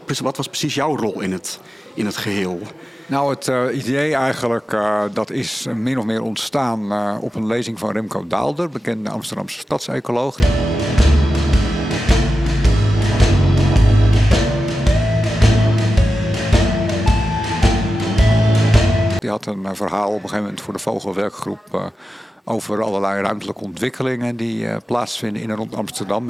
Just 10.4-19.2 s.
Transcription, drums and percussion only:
10.42 kick medium
10.42 snare soft
10.42 ride medium
10.79 snare soft
10.79 ride medium
10.98 kick medium
10.98 snare loud
10.98 ride medium
11.35 snare soft
11.35 ride medium
11.53 kick medium
11.53 snare soft
11.53 ride medium
11.91 snare soft
11.91 ride medium
12.09 kick medium
12.09 snare loud
12.09 ride medium
12.46 snare soft
12.46 ride medium
12.65 kick medium
12.65 ride medium
13.02 snare soft
13.02 ride medium
13.20 kick medium
13.20 snare loud
13.20 ride medium
13.57 snare soft
13.57 ride medium
13.76 kick medium
13.76 ride medium
14.13 snare soft
14.13 ride medium
14.31 kick medium
14.31 snare loud
14.31 ride medium
14.68 snare soft
14.68 ride medium
14.86 kick medium
14.86 snare soft
14.86 ride medium
15.24 snare soft
15.24 ride medium
15.42 kick medium
15.42 snare loud
15.42 ride medium
15.78 snare soft
15.78 ride medium
15.97 kick medium
15.97 ride medium
16.34 snare soft
16.34 ride medium
16.52 kick medium
16.52 snare loud
16.52 ride medium
16.89 snare soft
16.89 ride medium
17.07 kick medium
17.07 snare soft
17.07 ride medium
17.44 snare soft
17.44 ride medium
17.62 kick medium
17.62 snare loud
17.62 ride medium
18.00 snare soft
18.00 ride medium
18.18 kick medium
18.18 snare soft
18.18 ride medium
18.55 snare soft
18.55 ride medium
18.74 kick medium
18.74 snare loud
18.74 ride medium
19.10 snare soft
19.10 ride medium

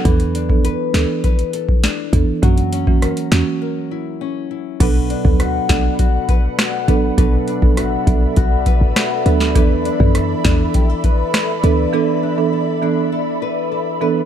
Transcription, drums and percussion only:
0.05 kick loud
0.05 closed hi-hat medium
0.20 closed hi-hat medium
0.35 closed hi-hat medium
0.50 kick medium
0.65 closed hi-hat medium
0.94 snare loud
0.94 closed hi-hat medium
1.24 kick medium
1.24 closed hi-hat medium
1.39 closed hi-hat medium
1.53 closed hi-hat medium
1.69 kick medium
1.84 snare loud
1.84 closed hi-hat medium
2.13 kick medium
2.13 closed hi-hat medium
2.43 kick loud
2.43 closed hi-hat medium
2.58 closed hi-hat medium
2.73 closed hi-hat medium
2.87 kick medium
3.02 cross-stick medium
3.02 closed hi-hat medium
3.17 closed hi-hat medium
3.32 snare loud
3.32 closed hi-hat medium
4.80 kick loud
4.80 closed hi-hat medium
4.80 crash medium
5.10 closed hi-hat medium
5.25 kick medium
5.40 cross-stick medium
5.40 closed hi-hat medium
5.69 kick medium
5.69 snare loud
5.69 closed hi-hat medium
5.99 kick medium
5.99 closed hi-hat medium
6.29 kick medium
6.29 closed hi-hat medium
6.59 cross-stick medium
6.59 snare loud
6.59 closed hi-hat medium
6.88 closed hi-hat soft
7.18 kick loud
7.18 closed hi-hat medium
7.48 closed hi-hat medium
7.62 kick medium
7.77 cross-stick medium
7.77 closed hi-hat medium
8.07 kick loud
8.07 closed hi-hat medium
8.36 kick loud
8.36 closed hi-hat medium
8.66 kick medium
8.66 closed hi-hat medium
8.96 cross-stick medium
8.96 snare loud
8.96 closed hi-hat medium
9.26 closed hi-hat medium
9.40 snare medium
9.55 kick loud
9.55 closed hi-hat medium
9.85 closed hi-hat medium
10.00 kick medium
10.15 cross-stick medium
10.15 closed hi-hat medium
10.45 kick loud
10.45 snare loud
10.45 closed hi-hat medium
10.74 kick medium
10.74 closed hi-hat medium
11.04 kick medium
11.04 closed hi-hat medium
11.34 cross-stick medium
11.34 snare loud
11.34 closed hi-hat medium
11.64 closed hi-hat medium

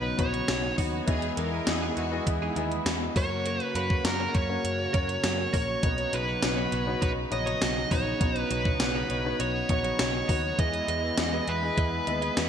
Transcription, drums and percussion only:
0.19 kick medium
0.19 closed hi-hat medium
0.34 closed hi-hat medium
0.48 snare loud
0.48 closed hi-hat medium
0.48 tambourine medium
0.78 kick medium
0.78 open hi-hat medium
1.08 kick loud
1.08 closed hi-hat medium
1.22 closed hi-hat soft
1.37 closed hi-hat medium
1.67 snare loud
1.67 closed hi-hat medium
1.67 tambourine medium
1.97 closed hi-hat medium
2.27 kick loud
2.27 closed hi-hat medium
2.56 closed hi-hat medium
2.72 closed hi-hat soft
2.86 snare loud
2.86 closed hi-hat loud
2.86 tambourine medium
3.16 kick loud
3.16 open hi-hat medium
3.46 closed hi-hat medium
3.60 closed hi-hat soft
3.75 closed hi-hat medium
3.90 kick medium
4.05 snare loud
4.05 closed hi-hat loud
4.05 tambourine medium
4.35 kick medium
4.35 closed hi-hat medium
4.65 closed hi-hat medium
4.94 kick medium
4.94 closed hi-hat medium
5.09 closed hi-hat medium
5.23 snare loud
5.23 closed hi-hat loud
5.23 tambourine medium
5.54 kick medium
5.54 open hi-hat medium
5.83 kick loud
5.83 closed hi-hat medium
5.98 closed hi-hat soft
6.13 closed hi-hat medium
6.43 snare loud
6.43 closed hi-hat loud
6.43 tambourine medium
6.72 closed hi-hat medium
7.02 kick medium
7.02 closed hi-hat medium
7.32 closed hi-hat medium
7.47 closed hi-hat medium
7.61 snare loud
7.61 closed hi-hat medium
7.61 tambourine medium
7.91 kick medium
7.91 open hi-hat medium
8.21 kick loud
8.21 closed hi-hat medium
8.36 closed hi-hat soft
8.51 closed hi-hat medium
8.65 kick loud
8.80 snare loud
8.80 closed hi-hat medium
8.80 tambourine medium
9.10 closed hi-hat medium
9.40 closed hi-hat medium
9.69 kick medium
9.69 closed hi-hat medium
9.84 closed hi-hat medium
9.99 snare loud
9.99 closed hi-hat medium
9.99 tambourine medium
10.29 kick medium
10.29 open hi-hat medium
10.59 kick loud
10.59 closed hi-hat medium
10.74 closed hi-hat soft
10.88 closed hi-hat medium
11.18 snare loud
11.18 closed hi-hat medium
11.18 tambourine medium
11.48 closed hi-hat medium
11.78 kick loud
11.78 closed hi-hat medium
12.07 closed hi-hat medium
12.22 closed hi-hat medium
12.37 snare loud
12.37 closed hi-hat medium
12.37 tambourine medium

